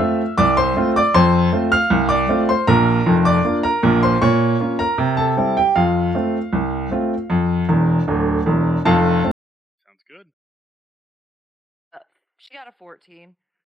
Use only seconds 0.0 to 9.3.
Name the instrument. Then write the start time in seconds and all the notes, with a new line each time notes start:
grand piano
Already playing: E5 E6
0.00 A3 C4 F4
0.38 C2 D5 D6
0.57 C5 C6
0.77 A3 C4 F4
0.96 D5 D6
1.14 F2 C5 C6
1.53 A3 C4 F4
1.72 F5 F6
1.90 C2
2.09 D5 D6
2.29 A3 C4 F4
2.49 C5 C6
2.67 A#1 A#2 A#4 A#5
3.06 F1 F2
3.25 D5 D6
3.45 A#3 D4 F4
3.63 A#4 A#5
3.83 A#1 A#2
4.03 C5 C6
4.22 A#2 C#5 C#6
4.60 A#3 C#4 F4
4.79 A#4 A#5
4.98 C3
5.17 A4 A5
5.37 G3 C4 E4
5.57 G4 G5
5.76 F2 F4 F5
6.15 A3 C4 F4
6.53 C2
6.91 A3 C4 F4
7.30 F2
7.69 E1 E2
8.08 D1 D2
8.46 E1 E2
8.85 F1 F2 A4 F5 A5
9.24 A3 C4 F4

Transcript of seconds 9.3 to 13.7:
Sounds good. Uh, she got a 14.